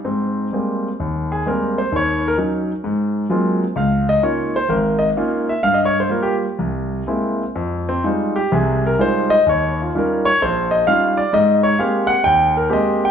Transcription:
X:1
M:4/4
L:1/16
Q:"Swing" 1/4=129
K:Ab
V:1 name="Grand piano"
z8 z2 A2 B2 c2 | d2 B2 z12 | f2 e2 d2 c2 B2 e2 z3 _f | f e d c B G z8 z2 |
z2 C2 E2 G2 A2 B2 c2 e2 | d2 F2 B2 d2 c2 e2 f2 =d2 | e2 d2 f2 _g2 =g2 B2 e2 g2 |]
V:2 name="Grand piano"
[A,,C]4 [G,A,B,C]2 z2 E,,4 [G,A,B,C]2 z2 | [E,,E,]4 [_G,DE]2 z2 A,,4 [G,A,B,CF]2 z2 | D,,4 [B,DEF]2 z2 A,,,4 [B,DEF]2 z2 | G,,4 [G,B,F]2 z2 C,,4 [^G,B,C=E]2 z2 |
F,,4 [G,A,F]2 z2 [C,,C,]4 [G,A,EF]2 z2 | E,,4 [G,DEF]2 z2 B,,,4 [G,DEF]2 z2 | A,,4 [A,B,CG]2 z2 E,,4 [A,B,CG]2 z2 |]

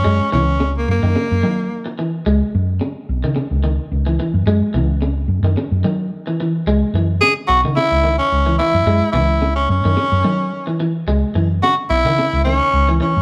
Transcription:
X:1
M:4/4
L:1/16
Q:"Swing 16ths" 1/4=109
K:C#dor
V:1 name="Tenor saxophone"
C2 C3 A, A,8 z2 | z16 | z16 | z4 G2 F2 E3 C3 E2- |
E2 E3 C C8 z2 | z4 F2 E4 C4 C2 |]
V:2 name="Clean electric guitar" clef=bass
G,2 E,2 C,2 z D, C,2 D,2 z2 E,2 | G,2 z2 C,2 z D, C,2 D,2 z E, E,2 | G,2 E,2 C,2 z D, C,2 D,2 z E, E,2 | G,2 E,2 C,2 z D, C,2 D,2 z E, E,2 |
G,2 E,2 C,2 z D, C,2 D,2 z E, E,2 | G,2 E,2 C,2 z D, C,2 D,2 z E, E,2 |]
V:3 name="Fingered electric bass" clef=bass
F,, z C,,4 F,, F,, z F,, F,2 z4 | C,, z F,,2 z2 B,,, C, z C,,2 z C,,2 z F,, | F,, z C,,4 F,, F,, z F,, F,2 z4 | C,, z F,,2 z2 B,,, C, z C,,2 z C,,2 z F,, |
F,, z C,,4 F,, F,, z F,, F,2 z4 | C,, z F,,2 z2 B,,, C, z C,,2 z C,,2 z F,, |]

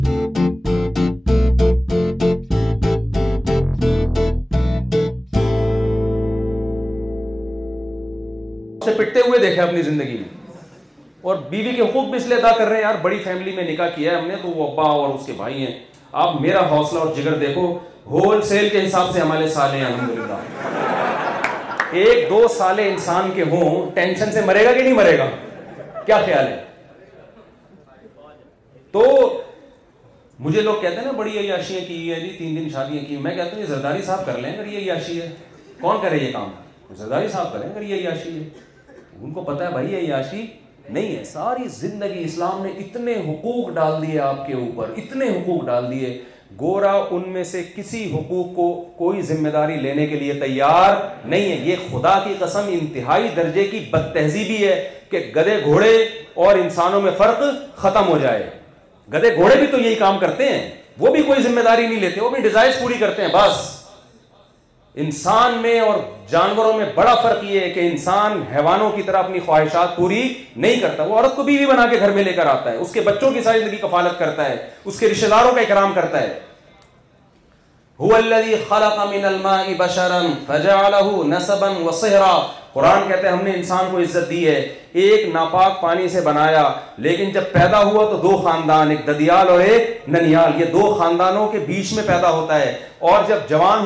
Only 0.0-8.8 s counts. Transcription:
X:1
M:4/4
L:1/8
Q:"Swing" 1/4=176
K:Am
V:1 name="Steel-string acoustic guitar"
[D,F,CDA] z [D,F,CDA] z [D,F,CDA] z [D,F,CDA] z | [B,,F,A,DA] z [B,,F,A,DA] z [B,,F,A,DA] z [B,,F,A,DA] z | [E,G,CEA] z [E,G,CEA] z [E,G,CEA] z [E,G,CEA] z | [E,A,DEA] z [E,A,DEA] z [E,A,DEA] z [E,A,DEA] z |
[A,,E,G,CEA]8- | [A,,E,G,CEA]8 |]
V:2 name="Upright bass" clef=bass
D,,4 A,,,4 | B,,,4 F,,,4 | A,,,2 A,,,2 G,,,2 F,,,2 | E,,,4 B,,,4 |
A,,,8- | A,,,8 |]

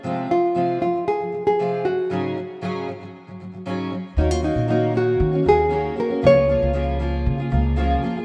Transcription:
X:1
M:4/4
L:1/16
Q:1/4=116
K:Ebdor
V:1 name="Nylon-string guitar"
z2 F4 F2 A3 A3 G2- | G6 z8 z2 | E F E2 E2 G4 A4 B2 | d8 z8 |]
V:2 name="Steel-string acoustic guitar"
[C,F,A,CF]2 [C,F,]2 [C,F,A,CF]2 [C,F,] [C,F,]2 [C,F,] [C,F,] [C,F,] [C,F,A,CF]2 [A,,D,G,]2 | [A,,D,G,DEA]2 [A,,D,G,]2 [A,,D,G,DEA]2 [A,,D,G,] [A,,D,G,]2 [A,,D,G,] [A,,D,G,] [A,,D,G,] [A,,D,G,DEA]2 [A,,D,G,]2 | [E,B,DG] [B,DG] [E,B,DG]2 [E,B,DG]2 [E,B,DG]3 [B,DG] [E,B,DG]2 [E,B,DG]2 [E,B,DG] [B,DG] | [D,F,B,FA] [B,FA] [F,B,FA]2 [D,F,B,FA]2 [F,B,FA]3 [B,FA] [F,B,FA]2 [D,F,B,FA]2 [F,B,FA] [B,FA] |]
V:3 name="Upright bass" clef=bass
z16 | z16 | E,,3 B,,4- B,, E,2 E,,4 z2 | D,,3 D,,4- D,, D,2 D,,4 z2 |]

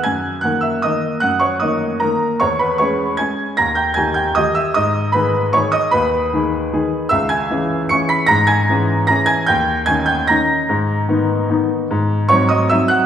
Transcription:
X:1
M:3/4
L:1/8
Q:1/4=151
K:G#m
V:1 name="Upright piano"
[gg']2 [ff'] [ee'] [dd']2 | [ff'] [cc'] [dd']2 [Aa]2 | [cc'] [Bb] [cc']2 [gg']2 | [aa'] [=g=g'] [^g^g'] [=g=g'] [dd'] [ee'] |
[dd']2 [Bb]2 [cc'] [dd'] | [Bb]6 | [ee'] [gg']3 [c'c''] [bb'] | [aa'] [gg']3 [aa'] [gg'] |
[=g=g']2 [^g^g'] [=g=g'] [aa']2- | [aa']4- [aa'] z | z2 [cc'] [dd'] [ee'] [ff'] |]
V:2 name="Upright piano"
F,,2 [D,A,A]2 [D,A,A]2 | F,,2 [D,A,A]2 [D,A,]2 | E,,2 [G,CG]2 [G,CG]2 | D,,2 [D,D=G]2 [D,DG]2 |
G,,2 [D,DG]2 [D,DG]2 | D,,2 [D,DG]2 [D,DG]2 | C,,2 [E,CG]2 [E,CG]2 | G,,2 [E,CG]2 [E,CG]2 |
D,,2 [D,CD]2 [D,CD]2 | G,,2 [D,B,D]2 [D,B,D]2 | G,,2 [F,^B,D]2 [F,B,D]2 |]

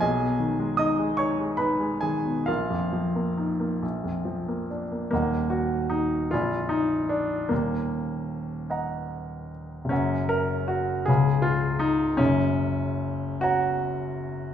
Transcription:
X:1
M:6/8
L:1/16
Q:3/8=50
K:Ebm
V:1 name="Grand piano"
[Aea]4 [ee']2 [dd']2 [cc']2 [Aa]2 | [FBf]8- [FBf]2 z2 | B,2 G2 E2 F2 E2 =D2 | B,8- B,2 z2 |
D2 B2 G2 A2 F2 E2 | D6 G6 |]
V:2 name="Grand piano"
C,, C, E, A, E A, E A, E A, E, C, | B,,, F,, F, B, E B, B,,, F,, F, B, =D B, | [E,,,E,,egb]6 [B,,,,B,,,=dac']6 | [E,,,E,,]6 [egb]6 |
[G,,,G,,dgb]6 [D,,,D,,dfc']6 | [G,,,G,,]6 [dgb]6 |]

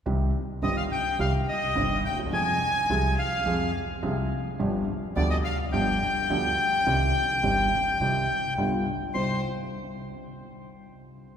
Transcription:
X:1
M:4/4
L:1/16
Q:1/4=106
K:Cm
V:1 name="Bandoneon"
z4 e f g2 f2 e4 g2 | a6 f4 z6 | z4 d e f2 g8- | g12 z4 |
c'2 z12 z2 |]
V:2 name="Violin section"
z4 e f g2 f2 e4 g2 | a6 f4 z6 | z4 d e f2 g8- | g12 z4 |
c2 z12 z2 |]
V:3 name="Upright piano" clef=bass
[C,,C,E,G,CG]2 z2 [G,,,G,,E,G,CG]2 z2 [C,,C,E,G,CG]2 z2 [G,,,G,,E,G,CG]2 z/2 D,,/2 E,,/2 =E,,/2 | [F,,F,A,CA]2 z2 [C,,C,F,A,CA]2 z2 [F,,F,A,CA]2 z2 [C,,C,F,A,CA]2 z2 | [G,,,G,,F,=B,DG]2 z2 [D,,D,F,B,DG]2 z2 [G,,,G,,F,B,DG]2 z2 [D,,D,F,B,DG]2 z2 | [C,,C,E,G,CG]2 z2 [G,,,G,,E,G,CG]2 z2 [C,,C,E,G,CG]2 z2 [G,,,G,,D,G,=B,F]2 z2 |
[C,,G,CE]2 z12 z2 |]
V:4 name="Upright bass" clef=bass
C,,3/2 z2 z/2 G,,,3/2 z2 z/2 C,,3/2 z2 z/2 G,,,3/2 z D,,/2 E,,/2 =E,,/2 | F,,3/2 z2 z/2 C,,3/2 z2 z/2 F,,3/2 z2 z/2 C,,3/2 z2 z/2 | G,,,3/2 z2 z/2 D,,3/2 z2 z/2 G,,,3/2 z2 z/2 D,,3/2 z2 z/2 | C,,3/2 z2 z/2 G,,,3/2 z2 z/2 C,,3/2 z2 z/2 G,,,3/2 z2 z/2 |
C,,2 z12 z2 |]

